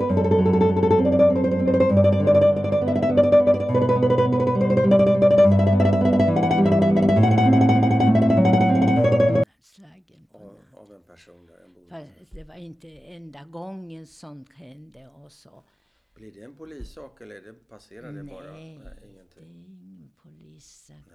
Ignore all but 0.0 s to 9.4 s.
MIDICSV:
0, 0, Header, 1, 2, 480
1, 0, Start_track
1, 0, Tempo, 603622
1, 68, Time_signature, 3, 2, 24, 8
1, 1508, Tempo, 585366
1, 5348, Tempo, 598802
1, 7638, End_track
2, 0, Start_track
2, 0, Title_t, "Nylon-string guitar"
2, 0, Program_c, 0, 24
2, 3, Note_on_c, 0, 71, 73
2, 66, Note_off_c, 0, 71, 0
2, 74, Note_on_c, 0, 42, 65
2, 134, Note_on_c, 0, 69, 72
2, 183, Note_off_c, 0, 69, 0
2, 193, Note_on_c, 0, 69, 73
2, 237, Note_off_c, 0, 69, 0
2, 247, Note_on_c, 0, 69, 78
2, 305, Note_on_c, 0, 54, 48
2, 308, Note_off_c, 0, 69, 0
2, 361, Note_on_c, 0, 69, 73
2, 414, Note_off_c, 0, 69, 0
2, 423, Note_on_c, 0, 69, 76
2, 473, Note_off_c, 0, 69, 0
2, 482, Note_on_c, 0, 69, 76
2, 539, Note_off_c, 0, 54, 0
2, 545, Note_off_c, 0, 69, 0
2, 548, Note_on_c, 0, 54, 48
2, 607, Note_on_c, 0, 69, 67
2, 648, Note_off_c, 0, 69, 0
2, 657, Note_on_c, 0, 69, 79
2, 710, Note_off_c, 0, 69, 0
2, 720, Note_on_c, 0, 69, 83
2, 782, Note_off_c, 0, 69, 0
2, 782, Note_on_c, 0, 60, 50
2, 834, Note_on_c, 0, 74, 66
2, 882, Note_off_c, 0, 74, 0
2, 891, Note_on_c, 0, 74, 69
2, 937, Note_off_c, 0, 74, 0
2, 946, Note_on_c, 0, 74, 73
2, 1015, Note_off_c, 0, 74, 0
2, 1022, Note_off_c, 0, 60, 0
2, 1032, Note_on_c, 0, 60, 57
2, 1077, Note_on_c, 0, 72, 75
2, 1135, Note_off_c, 0, 72, 0
2, 1145, Note_on_c, 0, 72, 75
2, 1194, Note_off_c, 0, 72, 0
2, 1204, Note_on_c, 0, 72, 76
2, 1258, Note_off_c, 0, 60, 0
2, 1266, Note_off_c, 0, 72, 0
2, 1268, Note_off_c, 0, 54, 0
2, 1268, Note_on_c, 0, 60, 50
2, 1331, Note_on_c, 0, 72, 71
2, 1371, Note_off_c, 0, 72, 0
2, 1381, Note_on_c, 0, 72, 78
2, 1423, Note_off_c, 0, 72, 0
2, 1432, Note_on_c, 0, 72, 88
2, 1479, Note_off_c, 0, 42, 0
2, 1500, Note_off_c, 0, 72, 0
2, 1506, Note_on_c, 0, 43, 68
2, 1508, Note_off_c, 0, 60, 0
2, 1566, Note_on_c, 0, 74, 75
2, 1617, Note_off_c, 0, 74, 0
2, 1626, Note_on_c, 0, 74, 83
2, 1685, Note_off_c, 0, 74, 0
2, 1694, Note_on_c, 0, 74, 86
2, 1753, Note_off_c, 0, 74, 0
2, 1754, Note_on_c, 0, 50, 52
2, 1814, Note_on_c, 0, 74, 79
2, 1866, Note_off_c, 0, 74, 0
2, 1876, Note_on_c, 0, 74, 82
2, 1922, Note_off_c, 0, 74, 0
2, 1932, Note_on_c, 0, 74, 89
2, 1989, Note_off_c, 0, 50, 0
2, 1992, Note_off_c, 0, 74, 0
2, 1999, Note_on_c, 0, 50, 50
2, 2055, Note_on_c, 0, 74, 76
2, 2109, Note_off_c, 0, 74, 0
2, 2119, Note_on_c, 0, 74, 80
2, 2174, Note_off_c, 0, 74, 0
2, 2184, Note_on_c, 0, 74, 90
2, 2240, Note_off_c, 0, 74, 0
2, 2260, Note_on_c, 0, 59, 54
2, 2312, Note_on_c, 0, 76, 77
2, 2364, Note_off_c, 0, 76, 0
2, 2376, Note_on_c, 0, 76, 83
2, 2423, Note_off_c, 0, 76, 0
2, 2433, Note_on_c, 0, 76, 87
2, 2481, Note_off_c, 0, 59, 0
2, 2485, Note_off_c, 0, 76, 0
2, 2490, Note_on_c, 0, 59, 58
2, 2555, Note_on_c, 0, 74, 81
2, 2595, Note_off_c, 0, 74, 0
2, 2604, Note_on_c, 0, 74, 87
2, 2659, Note_off_c, 0, 74, 0
2, 2677, Note_on_c, 0, 74, 86
2, 2717, Note_off_c, 0, 50, 0
2, 2725, Note_off_c, 0, 74, 0
2, 2727, Note_off_c, 0, 59, 0
2, 2737, Note_on_c, 0, 59, 56
2, 2797, Note_on_c, 0, 74, 78
2, 2843, Note_off_c, 0, 74, 0
2, 2855, Note_on_c, 0, 74, 87
2, 2895, Note_off_c, 0, 74, 0
2, 2904, Note_on_c, 0, 74, 89
2, 2914, Note_off_c, 0, 43, 0
2, 2955, Note_off_c, 0, 74, 0
2, 2959, Note_off_c, 0, 59, 0
2, 2975, Note_on_c, 0, 47, 75
2, 3024, Note_on_c, 0, 71, 81
2, 3071, Note_off_c, 0, 71, 0
2, 3081, Note_on_c, 0, 71, 87
2, 3132, Note_off_c, 0, 71, 0
2, 3141, Note_on_c, 0, 71, 97
2, 3191, Note_off_c, 0, 71, 0
2, 3197, Note_on_c, 0, 59, 60
2, 3253, Note_on_c, 0, 71, 86
2, 3304, Note_off_c, 0, 71, 0
2, 3314, Note_on_c, 0, 71, 86
2, 3368, Note_off_c, 0, 71, 0
2, 3380, Note_on_c, 0, 71, 97
2, 3427, Note_off_c, 0, 59, 0
2, 3431, Note_off_c, 0, 71, 0
2, 3437, Note_on_c, 0, 59, 57
2, 3499, Note_on_c, 0, 71, 85
2, 3548, Note_off_c, 0, 71, 0
2, 3558, Note_on_c, 0, 71, 89
2, 3607, Note_off_c, 0, 71, 0
2, 3616, Note_on_c, 0, 71, 98
2, 3673, Note_off_c, 0, 71, 0
2, 3684, Note_on_c, 0, 55, 61
2, 3730, Note_on_c, 0, 72, 81
2, 3791, Note_off_c, 0, 72, 0
2, 3807, Note_on_c, 0, 72, 87
2, 3854, Note_off_c, 0, 72, 0
2, 3863, Note_on_c, 0, 72, 90
2, 3910, Note_off_c, 0, 55, 0
2, 3919, Note_off_c, 0, 72, 0
2, 3920, Note_on_c, 0, 55, 66
2, 3980, Note_on_c, 0, 74, 96
2, 4037, Note_off_c, 0, 74, 0
2, 4046, Note_on_c, 0, 74, 98
2, 4096, Note_off_c, 0, 74, 0
2, 4106, Note_on_c, 0, 74, 99
2, 4159, Note_off_c, 0, 74, 0
2, 4160, Note_off_c, 0, 59, 0
2, 4161, Note_off_c, 0, 55, 0
2, 4171, Note_on_c, 0, 55, 58
2, 4232, Note_on_c, 0, 74, 93
2, 4282, Note_off_c, 0, 74, 0
2, 4303, Note_on_c, 0, 74, 98
2, 4348, Note_off_c, 0, 74, 0
2, 4364, Note_on_c, 0, 74, 103
2, 4374, Note_off_c, 0, 47, 0
2, 4401, Note_off_c, 0, 55, 0
2, 4408, Note_off_c, 0, 74, 0
2, 4412, Note_on_c, 0, 43, 79
2, 4475, Note_on_c, 0, 76, 96
2, 4524, Note_off_c, 0, 76, 0
2, 4536, Note_on_c, 0, 76, 96
2, 4585, Note_off_c, 0, 76, 0
2, 4599, Note_on_c, 0, 76, 105
2, 4646, Note_off_c, 0, 76, 0
2, 4647, Note_on_c, 0, 59, 66
2, 4707, Note_on_c, 0, 76, 96
2, 4739, Note_off_c, 0, 76, 0
2, 4749, Note_on_c, 0, 76, 101
2, 4803, Note_off_c, 0, 76, 0
2, 4813, Note_on_c, 0, 76, 107
2, 4870, Note_off_c, 0, 59, 0
2, 4872, Note_off_c, 0, 76, 0
2, 4880, Note_on_c, 0, 59, 65
2, 4914, Note_on_c, 0, 76, 96
2, 4968, Note_off_c, 0, 76, 0
2, 4978, Note_on_c, 0, 76, 99
2, 5023, Note_off_c, 0, 76, 0
2, 5032, Note_on_c, 0, 76, 106
2, 5099, Note_on_c, 0, 52, 67
2, 5101, Note_off_c, 0, 76, 0
2, 5170, Note_on_c, 0, 78, 92
2, 5213, Note_off_c, 0, 78, 0
2, 5223, Note_on_c, 0, 78, 94
2, 5278, Note_off_c, 0, 78, 0
2, 5288, Note_on_c, 0, 78, 107
2, 5346, Note_on_c, 0, 55, 67
2, 5349, Note_off_c, 0, 78, 0
2, 5409, Note_on_c, 0, 76, 99
2, 5447, Note_off_c, 0, 76, 0
2, 5457, Note_on_c, 0, 76, 96
2, 5521, Note_off_c, 0, 76, 0
2, 5539, Note_on_c, 0, 76, 108
2, 5590, Note_off_c, 0, 59, 0
2, 5592, Note_off_c, 0, 76, 0
2, 5603, Note_on_c, 0, 59, 69
2, 5657, Note_on_c, 0, 76, 95
2, 5695, Note_off_c, 0, 76, 0
2, 5704, Note_on_c, 0, 76, 105
2, 5744, Note_off_c, 0, 76, 0
2, 5754, Note_on_c, 0, 76, 111
2, 5804, Note_off_c, 0, 43, 0
2, 5812, Note_off_c, 0, 52, 0
2, 5815, Note_on_c, 0, 45, 82
2, 5820, Note_off_c, 0, 76, 0
2, 5825, Note_off_c, 0, 55, 0
2, 5835, Note_off_c, 0, 59, 0
2, 5871, Note_on_c, 0, 78, 102
2, 5924, Note_off_c, 0, 78, 0
2, 5933, Note_on_c, 0, 78, 108
2, 5978, Note_off_c, 0, 78, 0
2, 5987, Note_on_c, 0, 78, 110
2, 6045, Note_on_c, 0, 60, 68
2, 6056, Note_off_c, 0, 78, 0
2, 6108, Note_on_c, 0, 78, 102
2, 6164, Note_off_c, 0, 78, 0
2, 6174, Note_on_c, 0, 78, 101
2, 6227, Note_off_c, 0, 78, 0
2, 6237, Note_on_c, 0, 78, 108
2, 6277, Note_off_c, 0, 60, 0
2, 6287, Note_on_c, 0, 60, 69
2, 6300, Note_off_c, 0, 78, 0
2, 6348, Note_on_c, 0, 78, 89
2, 6402, Note_off_c, 0, 78, 0
2, 6411, Note_on_c, 0, 78, 99
2, 6478, Note_off_c, 0, 78, 0
2, 6488, Note_on_c, 0, 78, 109
2, 6544, Note_on_c, 0, 57, 62
2, 6547, Note_off_c, 0, 78, 0
2, 6607, Note_on_c, 0, 76, 85
2, 6651, Note_off_c, 0, 76, 0
2, 6661, Note_on_c, 0, 76, 90
2, 6717, Note_off_c, 0, 76, 0
2, 6727, Note_on_c, 0, 76, 93
2, 6780, Note_off_c, 0, 57, 0
2, 6783, Note_on_c, 0, 54, 69
2, 6788, Note_off_c, 0, 76, 0
2, 6846, Note_on_c, 0, 78, 94
2, 6904, Note_off_c, 0, 78, 0
2, 6913, Note_on_c, 0, 78, 101
2, 6962, Note_off_c, 0, 78, 0
2, 6972, Note_on_c, 0, 78, 105
2, 7024, Note_off_c, 0, 60, 0
2, 7032, Note_off_c, 0, 78, 0
2, 7040, Note_on_c, 0, 60, 62
2, 7089, Note_on_c, 0, 78, 90
2, 7132, Note_off_c, 0, 78, 0
2, 7142, Note_on_c, 0, 78, 100
2, 7179, Note_off_c, 0, 78, 0
2, 7189, Note_on_c, 0, 78, 105
2, 7234, Note_off_c, 0, 45, 0
2, 7254, Note_off_c, 0, 54, 0
2, 7258, Note_on_c, 0, 46, 80
2, 7260, Note_off_c, 0, 78, 0
2, 7276, Note_off_c, 0, 60, 0
2, 7321, Note_on_c, 0, 73, 92
2, 7375, Note_off_c, 0, 73, 0
2, 7384, Note_on_c, 0, 73, 92
2, 7437, Note_off_c, 0, 73, 0
2, 7447, Note_on_c, 0, 73, 98
2, 7508, Note_off_c, 0, 73, 0
2, 7516, Note_on_c, 0, 52, 60
2, 7571, Note_on_c, 0, 73, 85
2, 7630, Note_off_c, 0, 73, 0
2, 7638, Note_off_c, 0, 46, 0
2, 7638, Note_off_c, 0, 52, 0
2, 7638, End_track
0, 0, End_of_file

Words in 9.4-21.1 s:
slagen. av, av en person där, en bonde. Fast det var inte enda gången sånt hände och så. Blir det en polissak eller är det, passerar det bara? Nej, Nej, det är ingen polissak.